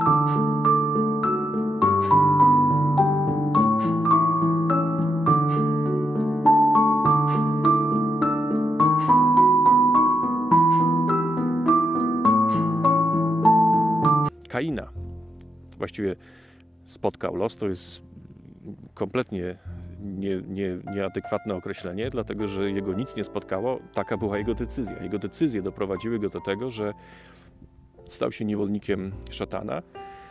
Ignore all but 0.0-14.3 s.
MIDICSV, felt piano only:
0, 0, Header, 1, 2, 480
1, 0, Start_track
1, 0, Key_signature, 2, "major"
1, 0, Tempo, 584226
1, 59, Time_signature, 3, 2, 24, 8
1, 2459, Tempo, 573614
1, 4859, Tempo, 587659
1, 7259, Tempo, 572519
1, 9659, Tempo, 593472
1, 11781, End_track
2, 0, Start_track
2, 0, Title_t, "Felt piano"
2, 0, Program_c, 0, 0
2, 0, Control_c, 0, 64, 127
2, 56, Note_on_c, 0, 50, 53
2, 71, Control_c, 0, 64, 0
2, 202, Control_c, 0, 64, 127
2, 292, Note_on_c, 0, 57, 44
2, 539, Note_on_c, 0, 69, 44
2, 770, Note_off_c, 0, 57, 0
2, 783, Note_on_c, 0, 57, 44
2, 1025, Note_on_c, 0, 66, 44
2, 1250, Note_off_c, 0, 57, 0
2, 1262, Note_on_c, 0, 57, 42
2, 1466, Note_off_c, 0, 50, 0
2, 1470, Note_off_c, 0, 69, 0
2, 1487, Note_off_c, 0, 66, 0
2, 1493, Note_off_c, 0, 57, 0
2, 1496, Note_on_c, 0, 43, 58
2, 1513, Control_c, 0, 64, 0
2, 1635, Control_c, 0, 64, 127
2, 1738, Note_on_c, 0, 50, 43
2, 1981, Note_on_c, 0, 59, 46
2, 2208, Note_off_c, 0, 50, 0
2, 2221, Note_on_c, 0, 50, 44
2, 2455, Note_on_c, 0, 55, 47
2, 2681, Note_off_c, 0, 50, 0
2, 2693, Note_on_c, 0, 50, 47
2, 2902, Note_off_c, 0, 43, 0
2, 2910, Note_off_c, 0, 59, 0
2, 2922, Note_off_c, 0, 55, 0
2, 2928, Note_off_c, 0, 50, 0
2, 2937, Note_on_c, 0, 45, 59
2, 2949, Control_c, 0, 64, 0
2, 3109, Control_c, 0, 64, 127
2, 3172, Note_on_c, 0, 52, 45
2, 3405, Note_on_c, 0, 64, 49
2, 3637, Note_off_c, 0, 52, 0
2, 3650, Note_on_c, 0, 52, 46
2, 3889, Note_on_c, 0, 61, 46
2, 4110, Note_off_c, 0, 52, 0
2, 4123, Note_on_c, 0, 52, 43
2, 4339, Note_off_c, 0, 45, 0
2, 4339, Note_off_c, 0, 64, 0
2, 4357, Note_off_c, 0, 61, 0
2, 4361, Note_off_c, 0, 52, 0
2, 4368, Note_on_c, 0, 50, 58
2, 4386, Control_c, 0, 64, 0
2, 4527, Control_c, 0, 64, 127
2, 4612, Note_on_c, 0, 57, 45
2, 4855, Note_on_c, 0, 66, 46
2, 5086, Note_off_c, 0, 57, 0
2, 5098, Note_on_c, 0, 57, 45
2, 5339, Note_on_c, 0, 62, 42
2, 5573, Note_off_c, 0, 57, 0
2, 5585, Note_on_c, 0, 57, 40
2, 5796, Note_off_c, 0, 50, 0
2, 5800, Note_off_c, 0, 66, 0
2, 5814, Note_off_c, 0, 62, 0
2, 5822, Note_off_c, 0, 57, 0
2, 5828, Note_on_c, 0, 50, 56
2, 5844, Control_c, 0, 64, 0
2, 5996, Control_c, 0, 64, 127
2, 6073, Note_on_c, 0, 57, 45
2, 6308, Note_on_c, 0, 64, 47
2, 6527, Note_off_c, 0, 57, 0
2, 6539, Note_on_c, 0, 57, 42
2, 6782, Note_on_c, 0, 62, 48
2, 7007, Note_off_c, 0, 57, 0
2, 7019, Note_on_c, 0, 57, 46
2, 7224, Note_off_c, 0, 50, 0
2, 7229, Note_off_c, 0, 64, 0
2, 7242, Note_off_c, 0, 62, 0
2, 7250, Note_off_c, 0, 57, 0
2, 7256, Note_on_c, 0, 51, 58
2, 7271, Control_c, 0, 64, 0
2, 7396, Control_c, 0, 64, 127
2, 7495, Note_on_c, 0, 59, 49
2, 7737, Note_on_c, 0, 66, 47
2, 7964, Note_off_c, 0, 59, 0
2, 7977, Note_on_c, 0, 59, 46
2, 8217, Note_on_c, 0, 63, 49
2, 8445, Note_off_c, 0, 59, 0
2, 8458, Note_on_c, 0, 59, 46
2, 8662, Note_off_c, 0, 51, 0
2, 8667, Note_off_c, 0, 66, 0
2, 8682, Note_off_c, 0, 63, 0
2, 8690, Note_off_c, 0, 59, 0
2, 8693, Note_on_c, 0, 52, 62
2, 8708, Control_c, 0, 64, 0
2, 8839, Control_c, 0, 64, 127
2, 8935, Note_on_c, 0, 59, 47
2, 9170, Note_on_c, 0, 67, 49
2, 9402, Note_off_c, 0, 59, 0
2, 9415, Note_on_c, 0, 59, 49
2, 9655, Note_on_c, 0, 64, 51
2, 9880, Note_off_c, 0, 59, 0
2, 9892, Note_on_c, 0, 59, 47
2, 10098, Note_off_c, 0, 52, 0
2, 10101, Note_off_c, 0, 67, 0
2, 10116, Note_off_c, 0, 64, 0
2, 10124, Note_off_c, 0, 59, 0
2, 10132, Note_on_c, 0, 45, 61
2, 10141, Control_c, 0, 64, 0
2, 10308, Control_c, 0, 64, 127
2, 10370, Note_on_c, 0, 52, 52
2, 10609, Note_on_c, 0, 61, 47
2, 10836, Note_off_c, 0, 52, 0
2, 10848, Note_on_c, 0, 52, 46
2, 11088, Note_on_c, 0, 57, 49
2, 11320, Note_off_c, 0, 52, 0
2, 11332, Note_on_c, 0, 52, 46
2, 11545, Note_off_c, 0, 45, 0
2, 11548, Note_off_c, 0, 61, 0
2, 11561, Note_off_c, 0, 57, 0
2, 11569, Note_off_c, 0, 52, 0
2, 11569, Note_on_c, 0, 50, 55
2, 11587, Control_c, 0, 64, 0
2, 11731, Control_c, 0, 64, 127
2, 11781, Note_off_c, 0, 50, 0
2, 11781, End_track
0, 0, End_of_file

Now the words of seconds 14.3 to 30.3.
Kaina. Właściwie spotkał los, to jest kompletnie nie, nie, nieadekwatne określenie, dlatego że jego nic nie spotkało. Taka była jego decyzja. Jego decyzje doprowadziły go do tego, że stał się niewolnikiem szatana